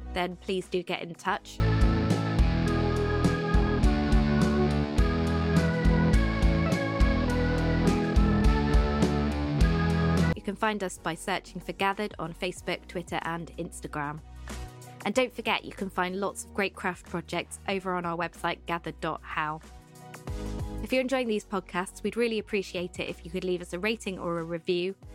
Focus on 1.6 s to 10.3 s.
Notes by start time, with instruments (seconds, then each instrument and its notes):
Already playing: fingered electric bass A1, distorted electric guitar A2 E3 A3 C#4 E4, overdriven electric guitar A2, tonewheel organ A4
1.81 fingered electric bass E2, overdriven electric guitar A3, kick, ride
2.10 overdriven electric guitar E3, snare, ride
2.38 fingered electric bass E1, distorted electric guitar E3 G#3 B3, overdriven electric guitar E3, kick, ride
2.43 distorted electric guitar E4
2.66 overdriven electric guitar E3, tonewheel organ G#4, ride
2.96 ride
3.24 overdriven electric guitar E3, snare, ride
3.54 fingered electric bass E1, overdriven electric guitar G#3, kick, ride
3.82 fingered electric bass D2, overdriven electric guitar D3, distorted electric guitar D3 A3 D4, tonewheel organ F#4, kick, ride
3.86 distorted electric guitar F#4
4.11 fingered electric bass D2, overdriven electric guitar A3, kick, ride
4.40 overdriven electric guitar D3, snare, ride
4.68 overdriven electric guitar A3, ride
4.97 fingered electric bass E2, distorted electric guitar E3 G#3 B3 E4, overdriven electric guitar E3, tonewheel organ G#4, kick, ride
5.27 ride
5.54 overdriven electric guitar E3, tonewheel organ B4, snare, ride
5.72 snare
5.83 fingered electric bass E2, overdriven electric guitar G#3, kick, ride
6.12 fingered electric bass A1, distorted electric guitar A2 E3 A3 C#4 E4, overdriven electric guitar A2, tonewheel organ C#5, kick, ride
6.42 fingered electric bass E2, overdriven electric guitar A3, kick, ride
6.66 tonewheel organ C#5 E5
6.70 overdriven electric guitar E3, snare, ride
6.99 fingered electric bass E1, overdriven electric guitar E3, distorted electric guitar E3 G#3 B3, kick, ride
7.03 distorted electric guitar E4
7.28 overdriven electric guitar E3, tonewheel organ B4, ride
7.57 tonewheel organ B4, ride
7.85 overdriven electric guitar E3, tonewheel organ G#4, snare, ride
8.02 snare
8.16 fingered electric bass E1, overdriven electric guitar G#3, tonewheel organ A4, kick, ride
8.44 fingered electric bass D2, overdriven electric guitar D3, distorted electric guitar D3 A3 D4 F#4, kick, ride
8.73 fingered electric bass D2, overdriven electric guitar A3, kick, ride
9.02 overdriven electric guitar D3, snare, ride
9.31 overdriven electric guitar A3, ride
9.59 fingered electric bass E2, distorted electric guitar E3 G#3 B3 E4, overdriven electric guitar E3, kick, ride
9.64 tonewheel organ G#4
9.90 ride
10.17 overdriven electric guitar E3, snare, ride
10.22 tonewheel organ B4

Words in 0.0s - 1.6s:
then please do get in touch.